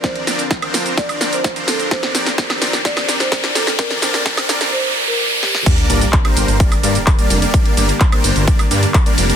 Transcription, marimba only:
\new Staff \with { instrumentName = "Marimba" } { \time 4/4 \key g \minor \tempo 4 = 128 c''2 d''8. c''8. a'8 | c''2 d''8. c''8. a'8 | bes'2 c''8. bes'8. g'8 | r1 |
r1 | }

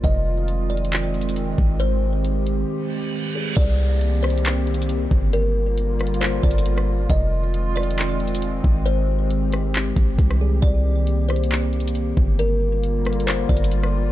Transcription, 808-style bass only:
\new Staff \with { instrumentName = "808-style bass" } { \clef bass \time 4/4 \key c \minor \tempo 4 = 136 f,,2.~ f,,8 aes,,8~ | aes,,2 r2 | c,2.~ c,8 g,,8~ | g,,2~ g,,8 g,,4. |
f,,2.~ f,,8 aes,,8~ | aes,,2~ aes,,8 aes,,8 c,4 | c,2.~ c,8 g,,8~ | g,,2~ g,,8 g,,4. | }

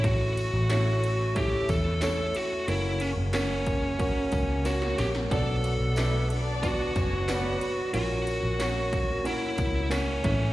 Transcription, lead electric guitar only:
\new Staff \with { instrumentName = "Lead electric guitar" } { \time 4/4 \key fis \phrygian \tempo 4 = 91 fis'2 g'8 a'8 a'8 fis'8 | e'8 cis'8 cis'2 fis'8 g'8 | a'4. r8 fis'2 | fis'2 e'4 cis'8 cis'8 | }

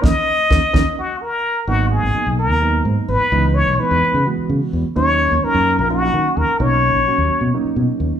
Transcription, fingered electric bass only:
\new Staff \with { instrumentName = "Fingered electric bass" } { \clef bass \time 7/8 \key ees \minor \tempo 4 = 128 ees,16 r8. ees,16 r16 ees,16 r4. r16 | \key gis \minor gis,,8. gis,,16 r16 b,,8 dis,8. gis,16 r16 gis,,16 r16 | cis,8. b,,16 r16 e,16 r16 cis16 r8 cis16 r16 e,16 r16 | dis,8. dis,16 r16 fis,8 ais,,8. dis16 r16 dis,16 r16 |
b,,8. ais,,16 r16 dis,16 r16 b,16 r8 b,16 r16 dis,16 r16 | }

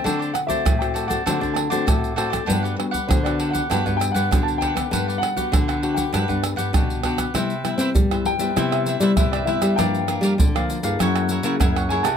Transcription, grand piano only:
\new Staff \with { instrumentName = "Grand piano" } { \time 4/4 \key g \major \tempo 4 = 99 g''8 fis''16 e''8 g''8 fis''8. a''16 fis''8. r8 | r4 c''16 d''8 fis''8. g''16 fis''8 a''16 g''8~ | g''8 fis''4~ fis''16 g''4.~ g''16 r8 | \key g \mixolydian r4. g''8. e''8 d''16 e''16 d''16 e''8 |
g''4 r2 fis''8 gis''16 a''16 | }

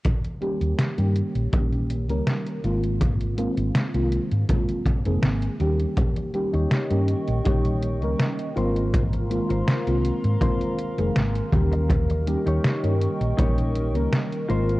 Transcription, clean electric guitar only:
\new Staff \with { instrumentName = "Clean electric guitar" } { \time 4/4 \key ees \mixolydian \tempo 4 = 81 r1 | r1 | r8. <ees' g' des''>8. r8 <ees' g' des''>8. r8. <f' bes' c''>8 | r8. <f' bes' c''>8. r8 <f' bes' c''>8. r4 r16 |
r8. <ees' g' des''>8. r8 <ees' g' des''>8. r8. <f' bes' c''>8 | }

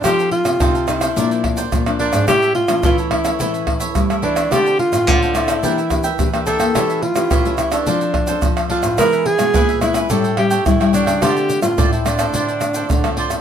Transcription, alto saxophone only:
\new Staff \with { instrumentName = "Alto saxophone" } { \time 4/4 \key d \minor \tempo 4 = 107 g'8 f'4 e'4. r8 d'8 | g'8 f'8 f'8 e'4. r8 d'8 | g'8 f'4 e'4. r8 a'8~ | a'8 f'4 e'16 d'4. r16 f'8 |
bes'8 gis'4 e'8 a'8 g'8 e'8 d'8 | g'8. f'8 e'16 d'2 r8 | }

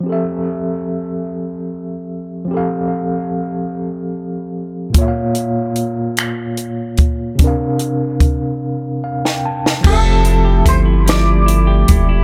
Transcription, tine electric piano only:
\new Staff \with { instrumentName = "Tine electric piano" } { \time 6/8 \key f \major \tempo 4. = 49 << { r2. | r2. | r2. | r2 f''16 g''16 a''8 |
r2. | } \\ { <f c' g' a' e''>2. | <f c' g' a' f''>2. | <bes, bes f' des'' e'' f''>2. | <c c' d' bes' f''>2. |
<f c' g' a' e''>2. | } >> }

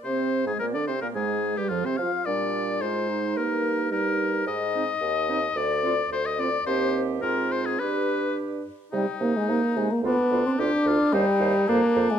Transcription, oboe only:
\new Staff \with { instrumentName = "Oboe" } { \time 2/4 \key ees \major \tempo 4 = 109 c''8. aes'16 bes'16 d''16 c''16 bes'16 | aes'8. g'16 f'16 c''16 f''8 | d''4 c''4 | bes'4 bes'4 |
\key c \minor ees''2 | d''4 c''16 ees''16 d''8 | c''8. r16 bes'8 c''16 aes'16 | b'4 r4 |
ees'2 | d'4 g'8 f'8 | ees'4 d'4 | }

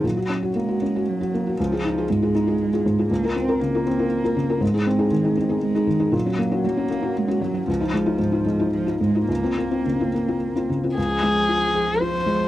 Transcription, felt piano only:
\new Staff \with { instrumentName = "Felt piano" } { \time 3/4 \key des \major \tempo 4 = 117 bes,16 ges'16 des'16 ges'16 bes16 ges'16 des'16 ges'8 ges'16 bes16 ges'16 | des,16 <f' aes'>16 ees'16 <f' aes'>16 aes,16 <f' aes'>16 ees'16 <f' aes'>8 <f' aes'>16 aes,16 <f' aes'>16 | des,16 <f' bes'>16 c'16 <f' bes'>16 des16 <f' bes'>16 c'16 <f' bes'>8 <f' bes'>16 des16 <f' bes'>16 | aes,16 <ees' aes'>16 c'16 <ees' aes'>16 ees16 <ees' aes'>16 c'16 <ees' aes'>8 <ees' aes'>16 ees16 <ees' aes'>16 |
bes,16 <des' ges'>16 bes16 <des' ges'>16 ges16 <des' ges'>16 bes16 <des' ges'>8 <des' ges'>16 ges16 <des' ges'>16 | des,16 <ees' f'>16 aes16 <ees' f'>16 aes,16 <ees' f'>16 aes16 <ees' f'>8 <ees' f'>16 aes,16 <ees' f'>16 | des,16 <c' f'>16 bes16 <c' f'>16 des16 <c' f'>16 bes16 <c' f'>8 <c' f'>16 des16 <c' f'>16 | des,8 aes8 f'8 aes'8 f'8 aes8 | }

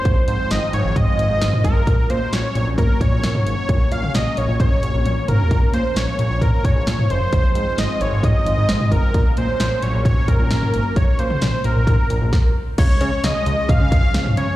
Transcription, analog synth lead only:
\new Staff \with { instrumentName = "Analog synth lead" } { \time 4/4 \key ges \lydian \tempo 4 = 132 c''8 c''8 ees''8 des''8 ees''4. bes'8~ | bes'8 c''8 des''8 des''8 bes'8 des''4 des''8~ | des''8 f''8 ees''8 des''8 des''4. bes'8~ | bes'8 c''8 des''8 des''8 bes'8 des''4 c''8~ |
c''8 c''8 ees''8 des''8 ees''4. bes'8~ | bes'8 c''4 des''8 des''8 bes'4. | des''8 c''4 bes'2 r8 | des''4 ees''4 f''4. des''8 | }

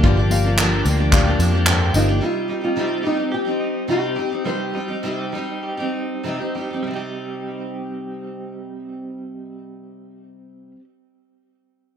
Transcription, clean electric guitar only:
\new Staff \with { instrumentName = "Clean electric guitar" } { \time 4/4 \key c \minor \tempo 4 = 100 <f bes d' g'>8 bes8 d'8 bes8 g'8 d'8 g'8 c'16 d'16 | g8 ees'8 c'8 ees'8 g'8 ees'8 c'8 g'8 | g8 ees'8 c'8 ees'8 g'8 ees'8 c'8 g'8 | <g c' ees' g'>1~ |
<g c' ees' g'>1 | }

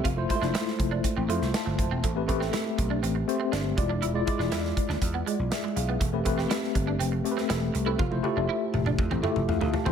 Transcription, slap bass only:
\new Staff \with { instrumentName = "Slap bass" } { \clef bass \time 4/4 \key a \minor \tempo 4 = 121 f,,8 r16 f,,16 r8 f,,8 r16 a,,16 f,16 c,16 r16 g,,16 f,,16 e,,16 | a,,8 a,,8 r8 b,,8 a,,8 r8 g,,8 e,,8 | e,,8 r16 e,,16 e,8 r16 d,16 e,8 r16 b,,16 r8 b,,8 | e,,8 e,,8 r8 g,,8 f,,8 r8 e,,8 c,8 |
f,,8 r16 f,,16 r8 f,,8 f,16 a,,16 r16 f,,16 f,16 d,16 r16 a,,16 | }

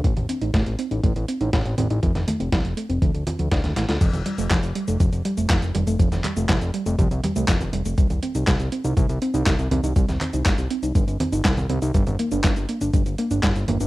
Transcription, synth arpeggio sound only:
\new Staff \with { instrumentName = "Synth arpeggio sound" } { \time 4/4 \key f \mixolydian \tempo 4 = 121 a16 r16 c'16 ees'16 a16 r16 c'16 ees'16 a16 r16 c'16 ees'16 a16 r16 c'16 ees'16 | f16 r16 a16 c'16 f16 r16 a16 c'16 f16 r16 f'16 f16 d''16 r16 a16 f'16 | f16 r16 g16 a16 f16 r16 g16 a16 f16 r16 g16 a16 f16 r16 g16 a16 | f16 r16 g16 a16 f16 r16 g16 a16 f16 r16 g16 a16 f16 r16 g16 a16 |
g16 r16 c'16 ees'16 g16 r16 c'16 ees'16 g16 r16 c'16 ees'16 g16 r16 c'16 ees'16 | g16 r16 c'16 ees'16 g16 r16 c'16 ees'16 g16 r16 c'16 ees'16 g16 r16 c'16 ees'16 | g16 r16 bes16 d'16 g16 r16 bes16 d'16 g16 r16 bes16 d'16 g16 r16 bes16 d'16 | }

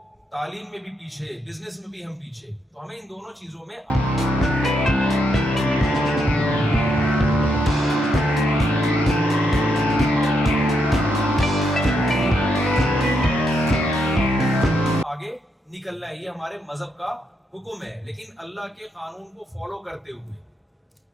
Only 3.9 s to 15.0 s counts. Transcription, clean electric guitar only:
\new Staff \with { instrumentName = "Clean electric guitar" } { \time 4/4 \key d \dorian \tempo 4 = 129 r4. b'8 c''4 e''8 d''8~ | d''2. r4 | r1 | r1 |
\key g \major d''8. e''8. d''8 d''8. b'8. b'8 | ees''4. r2 r8 | }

